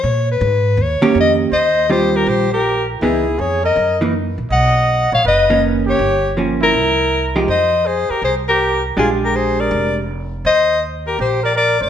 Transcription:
X:1
M:4/4
L:1/8
Q:"Swing" 1/4=161
K:Ebmix
V:1 name="Soprano saxophone"
d _c3 d2 e z | [K:Eb] e2 c B c B2 z | A2 _d e2 z3 | ^f3 =f ^d2 z ^c- |
^c2 z B4 z | e2 c B c B2 z | A B c d2 z3 | e2 z B c d d e |]
V:2 name="Trumpet"
z8 | [K:Eb] c2 G G G G2 z | _F2 A B2 z3 | ^d3 ^c =B2 z G- |
G2 z _F4 z | c2 A G A G2 z | F G A B2 z3 | c2 z G G B B _d |]
V:3 name="Hollow-body jazz guitar"
z4 z [E,B,DG]3 | [K:Eb] z2 [E,G,CF]3 z3 | [_F,_CE] z4 [F,B,E] z2 | z4 z [^D,^A,^C]3 |
z2 [F,B,_D]2 z3 [F,^G,^D=G] | z8 | [A,DG]4- [A,DG] z3 | z8 |]
V:4 name="Upright bass" clef=bass
B,,2 A,,2 E,, z F,,2 | [K:Eb] E,,4 B,,,4 | _D,,2 F,,2 _G,,3 B,,, | =B,,,3 ^A,,, ^F,,,4 |
G,,,4 C,,4 | F,,3 z C,,4 | B,,,4 F,,,4 | E,,4 B,,,3 _G,,, |]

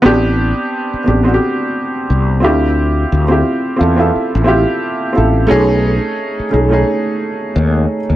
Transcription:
X:1
M:4/4
L:1/16
Q:"Swing 16ths" 1/4=88
K:Am
V:1 name="Upright piano"
[B,CDG]6 [B,CDG] [B,CD^FG]6- [B,CDFG] [CE=FG]2- | [CEFG]3 [CEFG]3 [CEFA] [CEFA]3 [CEFG]4 [CEFA]2 | [A,^C^D^G]6 [A,CDG] [A,CDG]8 z |]
V:2 name="Fretless electric bass" clef=bass
A,,,3 z3 A,,,2 z4 C,,2 D,,2- | D,,2 D,,2 z2 E,,2 z A,,,2 z3 A,,,2 | B,,,3 z3 B,,,2 z4 ^D,,2 z D,, |]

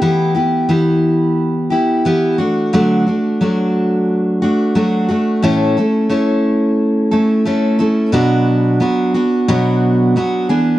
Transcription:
X:1
M:4/4
L:1/8
Q:"Swing 16ths" 1/4=89
K:Bm
V:1 name="Steel-string acoustic guitar"
[E,B,EG] [B,EG] [E,B,EG]3 [B,EG] [E,B,EG] [A,DF] | [D,F,A,DF] [A,DF] [F,A,DF]3 [A,DF] [F,A,DF] [A,DF] | [A,,E,A,CEA] [A,CEA] [A,CEA]3 [A,CEA] [A,CEA] [A,CEA] | [B,,F,B,DF]2 [F,B,DF] [B,DF] [B,,F,B,DF]2 [F,B,DF] [E,B,D^G] |]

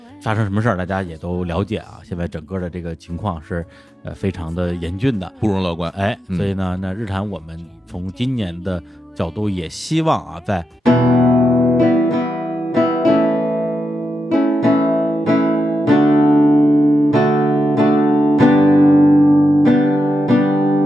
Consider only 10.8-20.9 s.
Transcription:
X:1
M:4/4
L:1/8
Q:"Swing 16ths" 1/4=95
K:Amix
V:1 name="Nylon-string guitar"
[E,,B,,E,G,B,E]3 [E,G,B,E] [E,G,B,E]2 [E,G,B,E] [E,A,CE]- | [E,A,CE]3 [A,CE] [E,A,CE]2 [E,A,CE]2 | [D,A,DF]4 [D,A,DF]2 [D,A,DF]2 | [G,,D,G,B,DG]4 [G,B,DG]2 [G,B,DG]2 |]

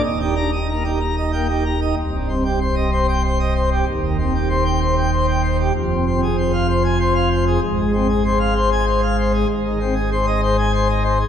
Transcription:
X:1
M:3/4
L:1/16
Q:1/4=96
K:Eb
V:1 name="Pipe organ"
[E,,e] [EG] [Db] [Ee] [B,b] [EG] b [Ee] [B,g] [EG] b [Ee] | [K:Cm] C,, G,, C G c e c g c e c G | E,, E, C G c g c g c g c G | F,, C, C A c f c a c f c A |
A,, A, C A c f c a c f c A | [K:Ab] A,, E, C A c e c a c e c A |]
V:2 name="Pipe organ" clef=bass
E,,,12 | [K:Cm] C,,,12 | E,,,12 | F,,,12 |
A,,,12 | [K:Ab] A,,,12 |]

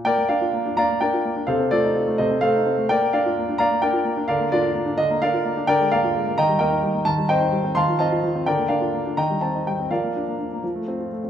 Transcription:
X:1
M:6/8
L:1/16
Q:3/8=85
K:Bb
V:1 name="Grand piano"
[Bdg]2 [Bdf]4 [dfb]2 [Bdg]4 | [Acf]2 [FAd]4 [Ace]2 [Acf]4 | [Bdg]2 [Bdf]4 [dfb]2 [Bdg]4 | [Bdf]2 [FBd]4 e2 [Bdf]4 |
[Bdg]2 [Bdf]4 [egb]2 [Beg]4 | a2 [ceg]4 [fac']2 [efa]4 | [Bdg]2 [Bdf]4 [egb]2 a2 g2 | [Bdf]8- [Bdf]2 z2 |]
V:2 name="Grand piano"
B, B, D F B, D B, B, D F B, D | C, C A, E C A, C, C A, E C A, | B, B, D F B, D B, B, D F B, D | D, B, D F B, D D, B, D F B, D |
D, _A, B, F A, B, E, G, B, E G, B, | E, G, C E G, C E, F, C F F, C | D, B, D F B, D E, G, C E G, C | F, B, D B, D B, F, A, C F A, C |]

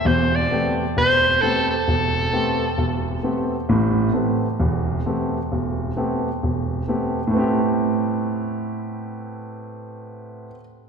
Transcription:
X:1
M:4/4
L:1/8
Q:"Swing" 1/4=132
K:Am
V:1 name="Soprano saxophone"
c d2 z c2 A A- | A6 z2 | z8 | z8 |
z8 | z8 |]
V:2 name="Grand piano"
[E,,,E,,]2 [A,B,CG] z E,,,2 [A,B,CG] z | E,,,2 [A,B,CG] z E,,,2 [A,B,CG] z | [A,,,A,,]2 [A,B,CG] z [E,,,E,,]2 [A,B,CG] z | E,,,2 [A,B,CG] z E,,,2 [A,B,CG] z |
[A,,A,B,CG]8- | [A,,A,B,CG]8 |]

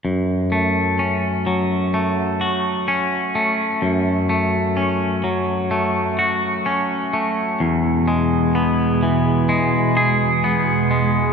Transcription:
X:1
M:4/4
L:1/8
Q:1/4=64
K:F#m
V:1 name="Clean electric guitar"
F,, A, C F, A, F C A, | F,, A, C F, A, F C A, | E,, G, B, E, G, G B, G, |]
V:2 name="Ambient pad" clef=bass
z8 | z8 | [E,,B,,G,]8 |]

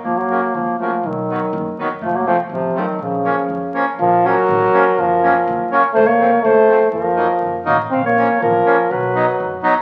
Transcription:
X:1
M:2/4
L:1/16
Q:1/4=122
K:Bbm
V:1 name="Clarinet"
B, B,3 B,2 =A,2 | ^F,6 z2 | =A, B, A,2 F,2 G,2 | F,6 z2 |
B2 B6 | B6 z2 | c d3 c4 | B6 z2 |
f d3 B4 | =B6 z2 |]
V:2 name="Accordion"
z2 [D,G,B,]2 z2 [D,G,B,]2 | z2 [^D,^F,=B,]2 z2 [D,F,B,]2 | z2 [F,=A,C]2 z2 [F,A,C]2 | z2 [F,B,D]2 z2 [F,B,D]2 |
z2 [F,B,D]2 z2 [F,B,D]2 | z2 [G,B,D]2 z2 [G,B,D]2 | z2 [F,=A,C]2 z2 [F,A,C]2 | z2 [G,B,E]2 z2 [G,B,E]2 |
z2 [F,B,D]2 z2 [F,B,D]2 | z2 [^F,=B,^D]2 z2 [F,B,D]2 |]
V:3 name="Euphonium" clef=bass
F, G,3 F,2 F,2 | ^D,6 z2 | F, G, F,2 C,2 E,2 | D,6 z2 |
F,2 G,6 | F,6 z2 | =A, B,3 A,4 | F,6 z2 |
C B,3 F,4 | ^F,6 z2 |]
V:4 name="Upright bass" clef=bass
G,,,4 D,,2 z2 | =B,,,4 ^F,,,2 z2 | F,,,4 =A,,,2 z2 | B,,,4 F,,2 z2 |
B,,,4 =A,,,2 z2 | G,,,4 G,,,2 z2 | F,,,4 D,,2 z2 | G,,,4 G,,,2 =A,,,2 |
B,,,4 =A,,,2 z2 | =B,,,4 ^F,,2 z2 |]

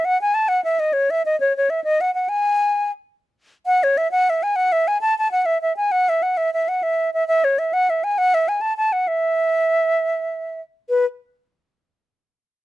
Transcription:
X:1
M:12/8
L:1/16
Q:3/8=133
K:E
V:1 name="Flute"
f2 g2 a2 f2 e2 d2 c2 e2 d2 c2 c2 e2 | d2 f2 f2 g8 z8 z2 | f2 c2 e2 f2 e2 g2 f2 e2 g2 a2 a2 f3/2 f/2 | e2 e2 g2 f2 e2 f2 e2 e2 f2 e4 e2 |
e2 c2 e2 f2 e2 g2 f2 e2 g2 a2 a2 f2 | e16- e4 z4 | B2 z16 z6 |]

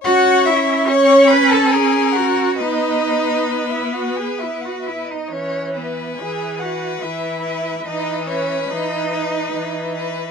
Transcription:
X:1
M:3/4
L:1/16
Q:1/4=71
K:Bmix
V:1 name="Violin"
f2 e2 c'2 b a g2 f2 | d4- d e f g e f e d | c2 B2 g2 f2 e4 | d2 c2 d6 z2 |]
V:2 name="Violin"
c4 c2 B2 ^A4 | B12 | z2 B4 B4 B2 | B2 B4 B4 B2 |]
V:3 name="Cello"
F2 E2 c2 B A G2 F2 | D4- D E F G E F E D | C2 B,2 G2 F2 E4 | D2 C2 D6 z2 |]
V:4 name="Viola" clef=bass
C12 | B,12 | E,4 E,4 E,4 | E,4 E,4 E,4 |]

